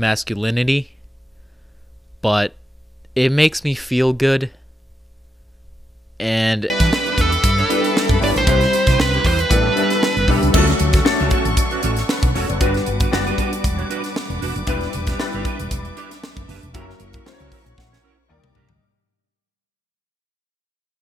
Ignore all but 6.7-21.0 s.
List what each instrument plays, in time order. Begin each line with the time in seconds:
Already playing: grand piano G3 B3 D4 E4 B4, string section G4 E5 B5 D6
6.70 lead electric guitar B4
6.80 fretless electric bass E3, clean electric guitar D4 G4 B4, kick, snare, closed hi-hat
6.93 snare
7.06 clean electric guitar D4 G4 B4, closed hi-hat
7.18 fretless electric bass E2, clean electric guitar D4 G4 B4, lead electric guitar A4, kick, closed hi-hat
7.32 muted clean electric guitar stroke, closed hi-hat
7.44 fretless electric bass G2, muted clean electric guitar stroke, kick, closed hi-hat
7.58 clean electric guitar D4 G4 C#5, closed hi-hat
7.69 grand piano G3 B3 D4 E4 B4, clean electric guitar D4 G4 B4, closed hi-hat
7.84 muted clean electric guitar stroke, closed hi-hat
7.97 snare
8.09 fretless electric bass F#2, muted clean electric guitar stroke, kick, closed hi-hat
8.20 fretless electric bass G1, grand piano G3 B3 D4 E4 C#5, clean electric guitar D4 G4 B4, lead electric guitar D5, open hi-hat
8.36 fretless electric bass A1, lead electric guitar C5, muted clean electric guitar stroke, closed hi-hat
8.46 fretless electric bass C2, grand piano G3 C4 E4 C5, clean electric guitar E4 G4 B4, string section C6, kick, closed hi-hat
8.61 muted clean electric guitar stroke, snare, closed hi-hat
8.73 muted clean electric guitar stroke, closed hi-hat
8.87 fretless electric bass C3, clean electric guitar E4 G4 B4, kick, snare, closed hi-hat
9.00 fretless electric bass C2, lead electric guitar B4, snare
9.14 clean electric guitar E4 G4 B4, closed hi-hat
9.25 fretless electric bass E2, clean electric guitar E4 G4 B4, lead electric guitar C5, kick, open hi-hat
9.39 lead electric guitar B4, muted clean electric guitar stroke, closed hi-hat
9.49 fretless electric bass A1, grand piano G3 B3 D4 E4 A4, string section D5 A5, muted clean electric guitar stroke, kick, closed hi-hat
9.65 clean electric guitar D4 G4 C#5
9.75 grand piano G3 B3 D4 E4 A4, clean electric guitar D4 G4 B4, closed hi-hat
9.90 muted clean electric guitar stroke, snare, closed hi-hat
10.03 snare
10.16 fretless electric bass G1, muted clean electric guitar stroke, closed hi-hat
10.27 fretless electric bass B1, grand piano G3 B3 D4 E4 A4, clean electric guitar D4 G4 B4, kick, open hi-hat
10.43 fretless electric bass C#2, muted clean electric guitar stroke, closed hi-hat
10.53 fretless electric bass D2, grand piano F3 A3 C#4 D4 A4, clean electric guitar C#4 F#4 A4, string section A4 C#5 F#5 C#6, kick, crash
10.59 grand piano F#3
10.67 muted clean electric guitar stroke, snare, closed hi-hat
10.79 fretless electric bass D2, muted clean electric guitar stroke, closed hi-hat
10.93 clean electric guitar C#4 F#4 A4, kick, snare, closed hi-hat
11.04 grand piano F#3 A3 C#4 D4 A4, muted clean electric guitar stroke, snare
11.20 fretless electric bass C#2, clean electric guitar C#4 F#4 A4, closed hi-hat
11.31 clean electric guitar C#4 F#4 A4, kick, closed hi-hat
11.45 fretless electric bass A1, closed hi-hat
11.57 muted clean electric guitar stroke, kick, closed hi-hat
11.71 clean electric guitar C#4 F#4 B4, closed hi-hat
11.83 fretless electric bass A1, clean electric guitar C#4 F#4 A4, closed hi-hat
11.96 muted clean electric guitar stroke, snare, closed hi-hat
12.09 grand piano B4, snare
12.23 fretless electric bass B1, muted clean electric guitar stroke, kick, closed hi-hat
12.35 fretless electric bass E1, clean electric guitar C#4 F#4 A4, grand piano A4 C#5, open hi-hat
12.48 fretless electric bass F#1, grand piano B4 D5, muted clean electric guitar stroke, closed hi-hat
12.60 fretless electric bass G1, grand piano G3 B3 D4 F#4 B4, clean electric guitar D4 F#4 B4, string section B4 D5 D6, kick, closed hi-hat
12.74 muted clean electric guitar stroke, snare, closed hi-hat
12.86 fretless electric bass G1, muted clean electric guitar stroke, closed hi-hat
13.00 clean electric guitar D4 F#4 B4, kick, closed hi-hat
13.11 fretless electric bass F#1, grand piano G3 B3 D4 F#4 D5, muted clean electric guitar stroke, snare
13.27 clean electric guitar D4 F#4 B4, closed hi-hat
13.38 clean electric guitar D4 F#4 B4, kick, closed hi-hat
13.52 muted clean electric guitar stroke, closed hi-hat
13.64 fretless electric bass E1, muted clean electric guitar stroke, kick, closed hi-hat
13.78 clean electric guitar D4 F#4 C#5, closed hi-hat
13.90 clean electric guitar D4 F#4 B4, closed hi-hat
14.04 muted clean electric guitar stroke, snare, closed hi-hat
14.16 snare
14.30 fretless electric bass E1, muted clean electric guitar stroke, closed hi-hat
14.41 fretless electric bass E1, clean electric guitar D4 F#4 B4, open hi-hat
14.55 fretless electric bass F#1, muted clean electric guitar stroke, closed hi-hat
14.67 fretless electric bass E1, grand piano G3 B3 D4 E4 B4, clean electric guitar D4 G4 B4, string section E5, kick, closed hi-hat
14.81 muted clean electric guitar stroke, snare, closed hi-hat
14.93 fretless electric bass E1, muted clean electric guitar stroke, closed hi-hat
15.07 clean electric guitar D4 G4 B4, kick, snare, closed hi-hat
15.19 grand piano G3 B3 D4 E4 B4, muted clean electric guitar stroke, snare
15.33 fretless electric bass G1, clean electric guitar D4 G4 B4, closed hi-hat
15.45 clean electric guitar D4 G4 B4, kick, closed hi-hat
15.59 fretless electric bass E1, muted clean electric guitar stroke, closed hi-hat
15.71 fretless electric bass E1, kick, closed hi-hat
15.85 muted clean electric guitar stroke, closed hi-hat
15.96 clean electric guitar D4 G4 B4, closed hi-hat
16.11 muted clean electric guitar stroke, snare, closed hi-hat
16.24 snare
16.36 fretless electric bass F#1, muted clean electric guitar stroke, kick, closed hi-hat
16.48 fretless electric bass F#1, clean electric guitar D4 G4 B4, open hi-hat
16.63 fretless electric bass E1, muted clean electric guitar stroke, closed hi-hat
16.74 fretless electric bass F#1, grand piano F#3 A#3 C#4 E4 G4, clean electric guitar C#4 E4 A#4, string section A#4 F#5 C#6, kick, closed hi-hat
16.81 grand piano A#4
16.88 muted clean electric guitar stroke, snare
17.00 fretless electric bass F#1, muted clean electric guitar stroke, closed hi-hat
17.13 clean electric guitar C#4 E4 A#4, kick, closed hi-hat
17.25 grand piano F#3 A#3 C#4 E4 C5, muted clean electric guitar stroke, snare
17.33 grand piano C#5
17.40 fretless electric bass C#2, clean electric guitar C#4 E4 A#4, closed hi-hat
17.52 clean electric guitar C#4 E4 A#4, grand piano A#5, kick, open hi-hat
17.66 fretless electric bass A#1, muted clean electric guitar stroke, closed hi-hat
17.78 fretless electric bass A#1, grand piano F#5, muted clean electric guitar stroke, kick, snare
17.92 clean electric guitar C#4 E4 C#5, snare
18.04 clean electric guitar C#4 E4 A#4
18.18 muted clean electric guitar stroke
18.28 fretless electric bass D#2, grand piano G3 A#3 D#4 A#4 D5 D#5, string section D#4 G5 D6
18.44 fretless electric bass C2, muted clean electric guitar stroke, mid tom
18.55 fretless electric bass C2, clean electric guitar D4 G4 A#4, floor tom
18.69 fretless electric bass D2, muted clean electric guitar stroke, floor tom